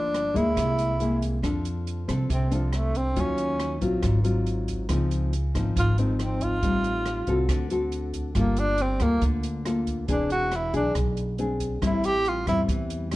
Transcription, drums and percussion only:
0.14 cross-stick medium
0.14 closed hi-hat soft
0.35 kick soft
0.35 closed hi-hat soft
0.57 kick medium
0.57 cross-stick medium
0.57 closed hi-hat medium
0.79 closed hi-hat soft
1.00 closed hi-hat soft
1.22 kick soft
1.22 closed hi-hat soft
1.43 kick medium
1.43 cross-stick medium
1.43 closed hi-hat medium
1.65 closed hi-hat soft
1.87 closed hi-hat soft
2.08 kick soft
2.08 cross-stick medium
2.08 closed hi-hat soft
2.30 kick medium
2.30 closed hi-hat medium
2.52 closed hi-hat soft
2.73 cross-stick medium
2.73 closed hi-hat soft
2.95 kick soft
2.95 closed hi-hat soft
3.16 kick soft
3.16 closed hi-hat soft
3.38 closed hi-hat soft
3.60 cross-stick medium
3.60 closed hi-hat soft
3.81 kick soft
3.81 closed hi-hat soft
4.03 kick medium
4.03 cross-stick medium
4.03 closed hi-hat medium
4.24 closed hi-hat soft
4.46 closed hi-hat soft
4.68 kick soft
4.68 closed hi-hat soft
4.89 kick medium
4.89 cross-stick medium
4.89 closed hi-hat medium
5.11 closed hi-hat soft
5.33 closed hi-hat soft
5.55 kick soft
5.55 cross-stick soft
5.55 closed hi-hat soft
5.76 kick medium
5.76 closed hi-hat medium
5.98 closed hi-hat soft
6.19 cross-stick soft
6.19 closed hi-hat soft
6.41 kick soft
6.41 closed hi-hat soft
6.62 kick medium
6.62 closed hi-hat soft
6.84 closed hi-hat soft
7.06 cross-stick medium
7.06 closed hi-hat soft
7.27 kick soft
7.27 closed hi-hat soft
7.49 kick medium
7.49 cross-stick medium
7.49 closed hi-hat medium
7.70 closed hi-hat soft
7.92 closed hi-hat soft
8.14 kick soft
8.14 closed hi-hat soft
8.35 kick medium
8.35 cross-stick medium
8.35 closed hi-hat medium
8.57 closed hi-hat soft
8.78 closed hi-hat soft
9.00 kick soft
9.00 cross-stick soft
9.00 closed hi-hat soft
9.21 kick medium
9.21 closed hi-hat medium
9.43 closed hi-hat soft
9.65 cross-stick medium
9.65 closed hi-hat soft
9.87 kick soft
9.87 closed hi-hat soft
10.08 kick medium
10.08 closed hi-hat medium
10.30 closed hi-hat soft
10.52 cross-stick medium
10.52 closed hi-hat soft
10.74 kick soft
10.74 closed hi-hat soft
10.95 kick medium
10.95 cross-stick medium
10.95 closed hi-hat medium
11.17 closed hi-hat soft
11.38 closed hi-hat soft
11.60 kick soft
11.60 closed hi-hat soft
11.82 kick medium
11.82 cross-stick medium
11.82 closed hi-hat medium
12.04 closed hi-hat soft
12.25 closed hi-hat soft
12.47 kick soft
12.47 cross-stick soft
12.47 closed hi-hat soft
12.68 kick medium
12.68 closed hi-hat medium
12.90 closed hi-hat soft
13.11 cross-stick medium
13.11 closed hi-hat soft

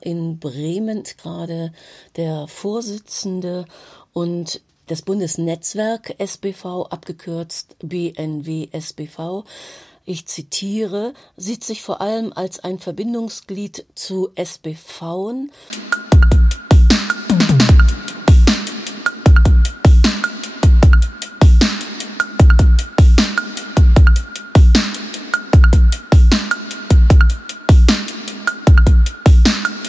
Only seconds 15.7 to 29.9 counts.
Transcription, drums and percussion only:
15.73 closed hi-hat medium
15.92 closed hi-hat medium
15.92 high woodblock medium
16.12 kick loud
16.12 closed hi-hat medium
16.23 high woodblock medium
16.32 kick medium
16.32 closed hi-hat medium
16.51 closed hi-hat medium
16.71 kick loud
16.71 open hi-hat loud
16.90 snare loud
16.90 closed hi-hat medium
17.10 closed hi-hat medium
17.10 high woodblock medium
17.30 closed hi-hat medium
17.30 high tom medium
17.40 snare medium
17.49 closed hi-hat medium
17.49 mid tom medium
17.60 snare medium
17.69 kick loud
17.69 closed hi-hat medium
17.79 high woodblock medium
17.88 closed hi-hat medium
18.08 closed hi-hat medium
18.28 kick loud
18.28 open hi-hat medium
18.47 snare loud
18.47 closed hi-hat medium
18.67 closed hi-hat medium
18.87 closed hi-hat medium
19.06 closed hi-hat medium
19.06 high woodblock medium
19.26 kick loud
19.26 closed hi-hat medium
19.36 high woodblock medium
19.45 kick medium
19.45 closed hi-hat medium
19.65 closed hi-hat medium
19.85 kick loud
19.85 open hi-hat medium
20.04 snare loud
20.04 closed hi-hat medium
20.24 closed hi-hat medium
20.24 high woodblock medium
20.43 closed hi-hat medium
20.63 kick medium
20.63 closed hi-hat medium
20.83 kick loud
20.83 closed hi-hat medium
20.93 high woodblock medium
21.02 closed hi-hat medium
21.22 closed hi-hat medium
21.41 kick loud
21.41 open hi-hat medium
21.61 snare loud
21.61 closed hi-hat medium
21.81 closed hi-hat medium
22.00 closed hi-hat medium
22.20 closed hi-hat medium
22.20 high woodblock medium
22.40 kick loud
22.40 closed hi-hat medium
22.50 high woodblock medium
22.59 kick medium
22.59 closed hi-hat medium
22.79 closed hi-hat medium
22.98 kick loud
22.98 open hi-hat medium
23.18 snare loud
23.18 closed hi-hat medium
23.38 closed hi-hat medium
23.38 high woodblock medium
23.57 closed hi-hat medium
23.77 kick medium
23.77 closed hi-hat medium
23.96 kick loud
23.96 closed hi-hat medium
24.07 high woodblock medium
24.16 closed hi-hat medium
24.36 closed hi-hat medium
24.55 kick loud
24.55 open hi-hat loud
24.75 snare loud
24.75 closed hi-hat medium
24.94 closed hi-hat medium
25.14 closed hi-hat medium
25.34 closed hi-hat medium
25.34 high woodblock medium
25.53 kick loud
25.53 closed hi-hat medium
25.64 high woodblock medium
25.73 kick medium
25.73 closed hi-hat medium
25.92 closed hi-hat medium
26.12 kick loud
26.12 open hi-hat medium
26.32 snare loud
26.32 closed hi-hat medium
26.51 closed hi-hat medium
26.51 high woodblock medium
26.71 closed hi-hat medium
26.90 kick medium
26.90 closed hi-hat medium
27.10 kick loud
27.10 closed hi-hat medium
27.21 high woodblock medium
27.30 closed hi-hat medium
27.49 closed hi-hat medium
27.69 kick loud
27.69 open hi-hat loud
27.89 snare loud
27.89 closed hi-hat medium
28.08 closed hi-hat medium
28.28 closed hi-hat medium
28.47 closed hi-hat medium
28.47 high woodblock medium
28.67 kick loud
28.67 closed hi-hat medium
28.78 high woodblock medium
28.87 kick medium
28.87 closed hi-hat medium
29.06 closed hi-hat medium
29.26 kick loud
29.26 open hi-hat loud
29.45 snare loud
29.45 closed hi-hat medium
29.65 closed hi-hat medium
29.65 high woodblock medium
29.85 closed hi-hat medium

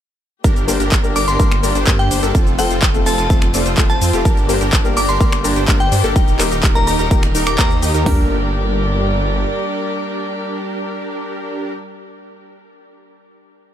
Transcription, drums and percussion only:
0.44 kick loud
0.44 closed hi-hat medium
0.44 shaker soft
0.56 closed hi-hat soft
0.56 shaker soft
0.68 open hi-hat loud
0.68 shaker medium
0.80 closed hi-hat medium
0.80 shaker soft
0.92 kick loud
0.92 clap loud
0.92 closed hi-hat medium
0.92 shaker soft
1.04 closed hi-hat soft
1.04 shaker soft
1.16 open hi-hat loud
1.16 shaker medium
1.28 closed hi-hat medium
1.28 shaker soft
1.40 kick loud
1.40 closed hi-hat medium
1.40 shaker soft
1.52 finger snap medium
1.52 closed hi-hat soft
1.52 shaker soft
1.63 open hi-hat loud
1.63 shaker medium
1.75 closed hi-hat medium
1.75 shaker soft
1.87 kick loud
1.87 clap loud
1.87 closed hi-hat medium
1.87 shaker soft
1.99 closed hi-hat soft
1.99 shaker soft
2.11 open hi-hat loud
2.11 shaker medium
2.23 closed hi-hat medium
2.23 shaker soft
2.35 kick loud
2.35 closed hi-hat medium
2.35 shaker soft
2.47 closed hi-hat soft
2.47 shaker soft
2.59 open hi-hat loud
2.59 shaker medium
2.71 closed hi-hat medium
2.71 shaker soft
2.82 kick loud
2.82 clap loud
2.82 closed hi-hat medium
2.82 shaker soft
2.94 closed hi-hat soft
2.94 shaker soft
3.06 open hi-hat loud
3.06 shaker medium
3.18 closed hi-hat medium
3.18 shaker soft
3.30 kick loud
3.30 closed hi-hat medium
3.30 shaker soft
3.42 finger snap medium
3.42 closed hi-hat soft
3.42 shaker soft
3.54 open hi-hat loud
3.54 shaker medium
3.66 closed hi-hat medium
3.66 shaker soft
3.78 kick loud
3.78 clap loud
3.78 closed hi-hat medium
3.78 shaker soft
3.90 closed hi-hat soft
3.90 shaker soft
4.01 open hi-hat loud
4.01 shaker medium
4.13 closed hi-hat medium
4.13 shaker soft
4.25 kick loud
4.25 closed hi-hat medium
4.25 shaker soft
4.37 closed hi-hat soft
4.37 shaker soft
4.49 open hi-hat loud
4.49 shaker medium
4.61 closed hi-hat soft
4.61 shaker soft
4.73 kick loud
4.73 clap loud
4.73 closed hi-hat medium
4.73 shaker soft
4.85 closed hi-hat soft
4.85 shaker soft
4.97 open hi-hat loud
4.97 shaker medium
5.09 closed hi-hat medium
5.09 shaker soft
5.21 kick loud
5.21 closed hi-hat medium
5.21 shaker soft
5.32 finger snap medium
5.32 closed hi-hat soft
5.32 shaker soft
5.44 open hi-hat loud
5.44 shaker medium
5.56 closed hi-hat medium
5.56 shaker soft
5.68 kick loud
5.68 clap loud
5.68 closed hi-hat medium
5.68 shaker soft
5.80 closed hi-hat soft
5.80 shaker soft
5.92 open hi-hat loud
5.92 shaker medium
6.04 closed hi-hat medium
6.04 shaker soft
6.16 kick loud
6.16 closed hi-hat medium
6.16 shaker soft
6.28 closed hi-hat soft
6.28 shaker soft
6.40 finger snap medium
6.40 clap medium
6.40 open hi-hat loud
6.40 shaker medium
6.51 closed hi-hat medium
6.51 shaker soft
6.63 kick loud
6.63 clap loud
6.63 closed hi-hat medium
6.63 shaker soft
6.75 closed hi-hat soft
6.75 shaker soft
6.87 open hi-hat loud
6.87 shaker medium
6.99 closed hi-hat medium
6.99 shaker soft
7.11 kick loud
7.11 closed hi-hat medium
7.11 shaker soft
7.23 finger snap medium
7.23 closed hi-hat soft
7.23 shaker soft
7.35 open hi-hat loud
7.35 shaker medium
7.47 finger snap medium
7.47 closed hi-hat medium
7.47 shaker soft
7.59 kick loud
7.59 clap loud
7.59 closed hi-hat medium
7.59 shaker soft
7.71 closed hi-hat soft
7.71 shaker soft
7.82 open hi-hat loud
7.82 shaker medium
7.94 closed hi-hat medium
7.94 shaker soft
8.06 kick loud
8.06 floor tom loud
8.06 open hi-hat medium

